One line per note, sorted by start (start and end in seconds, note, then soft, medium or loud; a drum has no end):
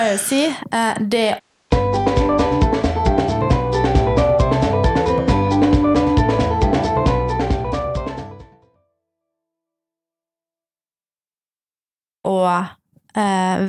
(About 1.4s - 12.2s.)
1.72 2.43 G1 medium
1.72 1.93 B4 medium
1.72 muted steel-string acoustic guitar stroke medium
1.72 kick medium
1.72 snare medium
1.72 low agogo medium
1.72 shekere loud
1.93 2.05 G4 medium
1.93 2.59 G4 medium
1.93 shekere medium
2.06 2.28 B4 medium
2.06 snare medium
2.06 low agogo medium
2.16 2.62 D3 medium
2.16 kick medium
2.16 snare medium
2.16 low conga medium
2.16 shekere medium
2.29 2.39 D5 medium
2.39 2.60 D4 medium
2.39 2.61 B4 medium
2.39 snare medium
2.39 high conga medium
2.39 low conga medium
2.39 low agogo medium
2.39 shekere medium
2.51 snare soft
2.51 high conga medium
2.61 2.80 A1 medium
2.61 3.27 A2 medium
2.61 2.72 A4 medium
2.61 kick medium
2.61 shekere medium
2.73 muted clean electric guitar stroke medium
2.73 snare medium
2.84 3.01 E2 loud
2.84 3.51 E4 medium
2.84 snare medium
2.84 low agogo medium
2.84 shekere medium
2.96 3.06 A4 medium
3.05 3.28 G2 medium
3.05 3.28 G4 medium
3.05 kick medium
3.05 shekere medium
3.18 snare medium
3.18 high conga medium
3.18 low agogo medium
3.28 3.50 A2 medium
3.28 3.40 A4 medium
3.28 low conga medium
3.28 shekere medium
3.41 3.51 C5 medium
3.41 high conga medium
3.50 4.22 B1 medium
3.50 3.95 B2 medium
3.50 3.73 B4 medium
3.50 kick medium
3.50 snare medium
3.50 low agogo medium
3.50 shekere medium
3.73 4.37 G4 medium
3.73 3.85 A4 medium
3.73 shekere medium
3.84 4.07 G4 medium
3.84 snare medium
3.84 low agogo medium
3.95 4.18 A2 medium
3.95 kick medium
3.95 snare medium
3.95 low conga medium
3.95 shekere medium
4.07 4.17 B4 medium
4.17 4.40 B2 medium
4.17 4.39 D5 medium
4.17 snare medium
4.17 high conga medium
4.17 low conga medium
4.17 low agogo medium
4.17 shekere medium
4.30 high conga medium
4.39 4.58 C2 loud
4.39 4.85 C3 medium
4.39 4.51 C5 medium
4.39 kick medium
4.39 shekere medium
4.51 4.72 A4 medium
4.51 snare medium
4.62 4.80 G2 loud
4.62 muted steel-string acoustic guitar stroke medium
4.62 snare medium
4.62 high conga medium
4.62 low agogo medium
4.62 shekere medium
4.73 4.83 B4 medium
4.84 5.26 E3 medium
4.84 5.05 A4 medium
4.84 kick medium
4.84 shekere medium
4.95 snare medium
4.95 high conga medium
4.95 low agogo medium
5.06 5.27 C4 medium
5.06 5.17 B4 medium
5.06 low conga medium
5.06 shekere medium
5.18 muted clean electric guitar stroke medium
5.18 high conga medium
5.28 6.00 G1 medium
5.28 6.16 G2 medium
5.28 5.72 D3 medium
5.28 6.16 B3 medium
5.28 5.50 B4 medium
5.28 kick medium
5.28 snare medium
5.28 low agogo medium
5.28 shekere loud
5.32 5.96 D4 medium
5.32 5.51 G4 medium
5.51 5.62 G4 medium
5.51 6.16 G4 medium
5.51 shekere medium
5.62 5.84 B4 medium
5.62 snare medium
5.62 low agogo medium
5.72 6.18 D3 medium
5.72 kick medium
5.72 snare medium
5.72 low conga medium
5.72 shekere medium
5.84 5.95 D5 medium
5.95 6.16 D4 medium
5.95 6.17 B4 medium
5.95 snare medium
5.95 high conga medium
5.95 low conga medium
5.95 low agogo medium
5.95 shekere medium
6.06 snare soft
6.06 high conga medium
6.17 6.35 A1 medium
6.17 6.85 A2 medium
6.17 6.29 A4 medium
6.17 kick medium
6.17 shekere medium
6.29 6.50 B4 medium
6.29 snare medium
6.39 6.58 E2 medium
6.39 7.07 E4 medium
6.39 snare medium
6.39 high conga medium
6.39 low agogo medium
6.39 shekere medium
6.51 6.61 A4 medium
6.61 6.85 G2 medium
6.61 6.83 G4 medium
6.61 kick medium
6.61 shekere medium
6.73 snare medium
6.73 high conga medium
6.73 low agogo medium
6.83 7.06 A2 medium
6.83 6.96 A4 medium
6.83 low conga medium
6.83 shekere medium
6.95 7.07 C5 medium
6.95 high conga medium
7.06 7.77 B1 loud
7.06 7.51 B2 medium
7.06 7.28 B4 medium
7.06 kick medium
7.06 snare medium
7.06 low agogo medium
7.06 shekere medium
7.29 7.93 G4 medium
7.29 7.41 A4 medium
7.29 shekere medium
7.39 7.63 G4 medium
7.39 snare medium
7.39 low agogo medium
7.50 7.71 A2 medium
7.50 kick medium
7.50 snare medium
7.50 low conga medium
7.50 shekere medium
7.65 7.73 B4 medium
7.72 7.95 B2 medium
7.72 7.95 D5 medium
7.72 snare medium
7.72 high conga medium
7.72 low conga medium
7.72 low agogo medium
7.72 shekere medium
7.84 high conga medium
7.95 8.14 C2 medium
7.95 8.40 C3 medium
7.95 8.08 C5 medium
7.95 kick medium
7.95 shekere medium
8.06 8.30 A4 medium
8.06 snare medium
8.17 8.36 G2 medium
8.17 10.63 E4 medium
8.17 snare medium
8.17 high conga medium
8.17 low agogo medium
8.17 shekere medium
8.29 8.41 B4 medium
8.29 high conga soft
8.40 8.82 E3 medium
8.40 8.62 A4 medium
8.40 kick medium
8.40 snare medium
8.40 high conga medium
8.40 shekere medium
8.51 high tom soft
8.51 high conga medium
8.51 low agogo medium
8.62 8.82 C4 medium
8.62 8.74 B4 medium
8.62 mid tom medium
8.62 low conga medium
8.62 shekere medium
8.74 8.85 D5 medium
8.74 floor tom medium
8.74 low conga medium